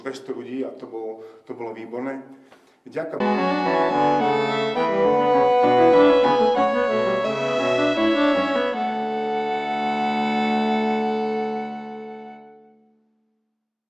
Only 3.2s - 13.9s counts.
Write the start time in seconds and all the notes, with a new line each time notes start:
Already playing: G#3 B3 F#4
3.26 G#5
3.33 C#4 A5
3.38 F#3
3.42 G#5
3.50 D4 A5
3.58 G#5
3.65 E3 C#4 A5
3.75 G#5
3.82 A5
3.91 D3 B3 G#5
4.20 C#3 A3 A4 F#5
4.49 E5
4.76 E3 B3 B4 G5
4.91 G3
5.05 D3 A3 F#5
5.19 B3
5.33 C#3 C#4
5.63 B2 D4
5.78 E4
5.93 E3 D4 E5
6.09 C#4
6.24 C#3 B3 G#5
6.40 A3
6.56 A2 C#4 C#5 F#5
6.74 B3
6.89 B2 A3 E5
7.06 G3
7.24 C#3 A3 E5
7.41 B3
7.59 B2 C#4
7.78 D4
7.96 A2 E4 C#5
8.16 D4
8.35 G2 C#4
8.56 B3
8.76 D2 A3 A4 F#5